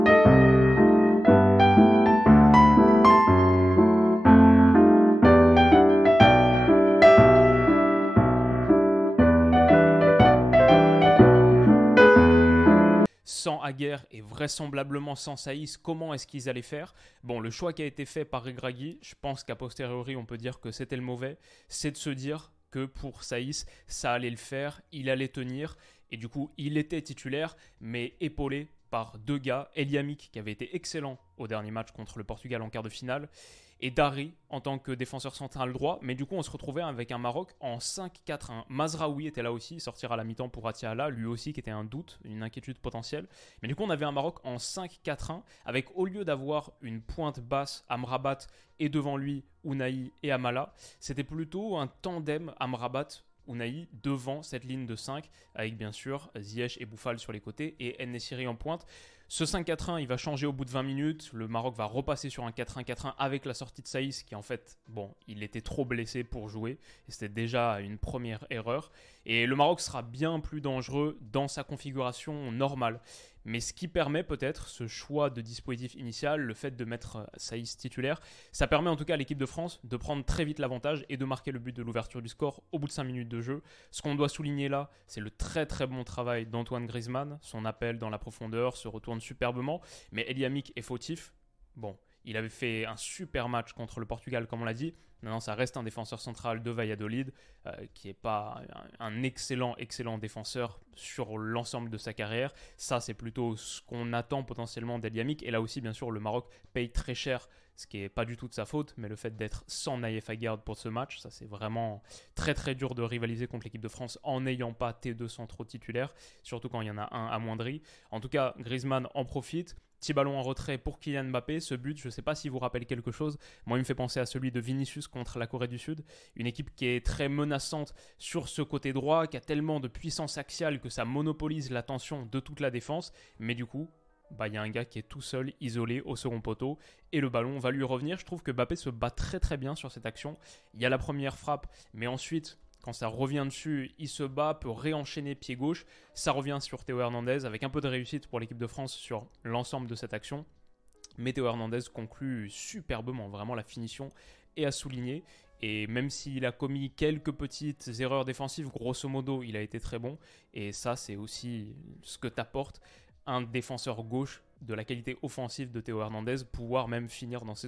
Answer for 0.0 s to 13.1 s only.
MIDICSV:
0, 0, Header, 1, 2, 480
1, 0, Start_track
1, 0, Key_signature, 1, "minor"
1, 0, Tempo, 505051
1, 1204, Time_signature, 4, 2, 24, 8
1, 2628, Tempo, 490196
1, 6468, Tempo, 504626
1, 9348, Tempo, 491803
1, 12610, End_track
2, 0, Start_track
2, 0, Title_t, "Grand piano"
2, 0, Program_c, 0, 0
2, 56, Note_on_c, 0, 75, 84
2, 84, Note_on_c, 0, 69, 61
2, 237, Note_on_c, 0, 48, 59
2, 239, Note_on_c, 0, 36, 64
2, 659, Note_off_c, 0, 48, 0
2, 660, Note_off_c, 0, 36, 0
2, 728, Note_on_c, 0, 57, 42
2, 730, Note_on_c, 0, 63, 34
2, 734, Note_on_c, 0, 55, 42
2, 738, Note_on_c, 0, 65, 45
2, 1003, Note_off_c, 0, 75, 0
2, 1017, Note_off_c, 0, 69, 0
2, 1071, Note_off_c, 0, 57, 0
2, 1071, Note_off_c, 0, 63, 0
2, 1073, Note_off_c, 0, 55, 0
2, 1076, Note_off_c, 0, 65, 0
2, 1185, Note_on_c, 0, 76, 60
2, 1203, Note_on_c, 0, 71, 42
2, 1216, Note_on_c, 0, 59, 54
2, 1223, Note_on_c, 0, 43, 59
2, 1494, Note_off_c, 0, 76, 0
2, 1517, Note_on_c, 0, 79, 82
2, 1623, Note_off_c, 0, 59, 0
2, 1627, Note_off_c, 0, 43, 0
2, 1674, Note_on_c, 0, 55, 42
2, 1681, Note_on_c, 0, 64, 44
2, 1682, Note_on_c, 0, 57, 41
2, 1682, Note_on_c, 0, 59, 33
2, 1956, Note_on_c, 0, 81, 76
2, 1961, Note_off_c, 0, 79, 0
2, 2013, Note_off_c, 0, 55, 0
2, 2017, Note_off_c, 0, 57, 0
2, 2017, Note_off_c, 0, 59, 0
2, 2017, Note_off_c, 0, 64, 0
2, 2114, Note_off_c, 0, 71, 0
2, 2147, Note_on_c, 0, 38, 66
2, 2148, Note_on_c, 0, 50, 67
2, 2412, Note_on_c, 0, 83, 96
2, 2419, Note_off_c, 0, 81, 0
2, 2563, Note_off_c, 0, 38, 0
2, 2564, Note_off_c, 0, 50, 0
2, 2633, Note_on_c, 0, 59, 45
2, 2634, Note_on_c, 0, 55, 47
2, 2641, Note_on_c, 0, 57, 47
2, 2643, Note_on_c, 0, 64, 51
2, 2889, Note_off_c, 0, 83, 0
2, 2903, Note_on_c, 0, 84, 100
2, 2956, Note_on_c, 0, 81, 58
2, 2977, Note_off_c, 0, 55, 0
2, 2977, Note_off_c, 0, 59, 0
2, 2980, Note_off_c, 0, 57, 0
2, 2982, Note_off_c, 0, 64, 0
2, 3125, Note_on_c, 0, 42, 60
2, 3539, Note_off_c, 0, 42, 0
2, 3606, Note_on_c, 0, 54, 42
2, 3616, Note_on_c, 0, 57, 39
2, 3620, Note_on_c, 0, 64, 47
2, 3942, Note_off_c, 0, 54, 0
2, 3947, Note_off_c, 0, 57, 0
2, 3948, Note_off_c, 0, 64, 0
2, 4080, Note_on_c, 0, 41, 73
2, 4094, Note_on_c, 0, 57, 70
2, 4331, Note_off_c, 0, 84, 0
2, 4357, Note_off_c, 0, 81, 0
2, 4492, Note_off_c, 0, 41, 0
2, 4500, Note_off_c, 0, 57, 0
2, 4558, Note_on_c, 0, 57, 46
2, 4559, Note_on_c, 0, 55, 46
2, 4562, Note_on_c, 0, 63, 48
2, 4569, Note_on_c, 0, 65, 59
2, 4895, Note_off_c, 0, 55, 0
2, 4895, Note_off_c, 0, 57, 0
2, 4897, Note_off_c, 0, 63, 0
2, 4900, Note_off_c, 0, 65, 0
2, 5035, Note_on_c, 0, 40, 67
2, 5043, Note_on_c, 0, 67, 55
2, 5058, Note_on_c, 0, 74, 84
2, 5370, Note_on_c, 0, 79, 83
2, 5379, Note_off_c, 0, 74, 0
2, 5450, Note_off_c, 0, 40, 0
2, 5506, Note_off_c, 0, 79, 0
2, 5515, Note_on_c, 0, 55, 42
2, 5515, Note_on_c, 0, 64, 45
2, 5517, Note_on_c, 0, 62, 46
2, 5520, Note_on_c, 0, 78, 80
2, 5592, Note_off_c, 0, 78, 0
2, 5848, Note_on_c, 0, 76, 80
2, 5851, Note_off_c, 0, 55, 0
2, 5851, Note_off_c, 0, 64, 0
2, 5852, Note_off_c, 0, 62, 0
2, 5953, Note_off_c, 0, 67, 0
2, 5990, Note_on_c, 0, 79, 88
2, 5994, Note_on_c, 0, 35, 59
2, 5997, Note_off_c, 0, 76, 0
2, 6010, Note_on_c, 0, 74, 59
2, 6409, Note_off_c, 0, 35, 0
2, 6436, Note_off_c, 0, 79, 0
2, 6453, Note_on_c, 0, 55, 50
2, 6456, Note_on_c, 0, 62, 42
2, 6463, Note_on_c, 0, 64, 55
2, 6785, Note_on_c, 0, 76, 115
2, 6797, Note_off_c, 0, 55, 0
2, 6798, Note_off_c, 0, 62, 0
2, 6801, Note_off_c, 0, 64, 0
2, 6802, Note_on_c, 0, 67, 72
2, 6914, Note_off_c, 0, 74, 0
2, 6933, Note_on_c, 0, 35, 62
2, 7349, Note_off_c, 0, 35, 0
2, 7407, Note_on_c, 0, 64, 50
2, 7408, Note_on_c, 0, 55, 41
2, 7413, Note_on_c, 0, 62, 41
2, 7750, Note_off_c, 0, 64, 0
2, 7751, Note_off_c, 0, 55, 0
2, 7753, Note_off_c, 0, 62, 0
2, 7872, Note_on_c, 0, 35, 57
2, 8304, Note_off_c, 0, 35, 0
2, 8339, Note_off_c, 0, 76, 0
2, 8348, Note_off_c, 0, 67, 0
2, 8362, Note_on_c, 0, 55, 43
2, 8366, Note_on_c, 0, 62, 37
2, 8374, Note_on_c, 0, 64, 52
2, 8718, Note_off_c, 0, 55, 0
2, 8720, Note_off_c, 0, 62, 0
2, 8724, Note_off_c, 0, 64, 0
2, 8842, Note_on_c, 0, 40, 60
2, 8848, Note_on_c, 0, 74, 65
2, 8875, Note_on_c, 0, 71, 47
2, 9169, Note_on_c, 0, 78, 68
2, 9175, Note_off_c, 0, 71, 0
2, 9185, Note_off_c, 0, 74, 0
2, 9199, Note_on_c, 0, 74, 56
2, 9271, Note_off_c, 0, 40, 0
2, 9318, Note_on_c, 0, 76, 70
2, 9322, Note_off_c, 0, 78, 0
2, 9333, Note_on_c, 0, 52, 38
2, 9334, Note_on_c, 0, 62, 48
2, 9338, Note_on_c, 0, 55, 37
2, 9339, Note_off_c, 0, 74, 0
2, 9365, Note_on_c, 0, 71, 50
2, 9637, Note_on_c, 0, 74, 67
2, 9664, Note_off_c, 0, 71, 0
2, 9673, Note_off_c, 0, 76, 0
2, 9685, Note_off_c, 0, 52, 0
2, 9686, Note_off_c, 0, 62, 0
2, 9688, Note_off_c, 0, 55, 0
2, 9697, Note_on_c, 0, 71, 56
2, 9799, Note_off_c, 0, 74, 0
2, 9814, Note_on_c, 0, 35, 56
2, 9817, Note_on_c, 0, 78, 91
2, 9831, Note_off_c, 0, 71, 0
2, 9871, Note_on_c, 0, 74, 73
2, 9893, Note_off_c, 0, 78, 0
2, 9940, Note_off_c, 0, 74, 0
2, 10145, Note_on_c, 0, 76, 78
2, 10207, Note_on_c, 0, 72, 53
2, 10243, Note_off_c, 0, 35, 0
2, 10293, Note_on_c, 0, 79, 80
2, 10296, Note_off_c, 0, 76, 0
2, 10303, Note_on_c, 0, 52, 45
2, 10306, Note_on_c, 0, 55, 42
2, 10306, Note_on_c, 0, 62, 47
2, 10329, Note_off_c, 0, 72, 0
2, 10335, Note_on_c, 0, 76, 60
2, 10607, Note_off_c, 0, 79, 0
2, 10618, Note_on_c, 0, 78, 85
2, 10629, Note_off_c, 0, 76, 0
2, 10651, Note_off_c, 0, 52, 0
2, 10652, Note_off_c, 0, 55, 0
2, 10652, Note_off_c, 0, 62, 0
2, 10655, Note_on_c, 0, 74, 62
2, 10746, Note_off_c, 0, 74, 0
2, 10760, Note_on_c, 0, 74, 69
2, 10770, Note_off_c, 0, 78, 0
2, 10787, Note_on_c, 0, 35, 60
2, 10787, Note_on_c, 0, 47, 62
2, 10806, Note_on_c, 0, 71, 55
2, 11202, Note_off_c, 0, 35, 0
2, 11202, Note_off_c, 0, 47, 0
2, 11216, Note_off_c, 0, 74, 0
2, 11240, Note_off_c, 0, 71, 0
2, 11252, Note_on_c, 0, 59, 42
2, 11261, Note_on_c, 0, 57, 43
2, 11272, Note_on_c, 0, 62, 52
2, 11549, Note_on_c, 0, 71, 98
2, 11573, Note_on_c, 0, 68, 75
2, 11600, Note_off_c, 0, 59, 0
2, 11604, Note_off_c, 0, 57, 0
2, 11610, Note_off_c, 0, 62, 0
2, 11733, Note_on_c, 0, 40, 67
2, 12158, Note_off_c, 0, 40, 0
2, 12218, Note_on_c, 0, 53, 44
2, 12223, Note_on_c, 0, 56, 46
2, 12225, Note_on_c, 0, 64, 52
2, 12233, Note_on_c, 0, 62, 49
2, 12492, Note_off_c, 0, 71, 0
2, 12504, Note_off_c, 0, 68, 0
2, 12564, Note_off_c, 0, 53, 0
2, 12566, Note_off_c, 0, 56, 0
2, 12567, Note_off_c, 0, 64, 0
2, 12571, Note_off_c, 0, 62, 0
2, 12610, End_track
0, 0, End_of_file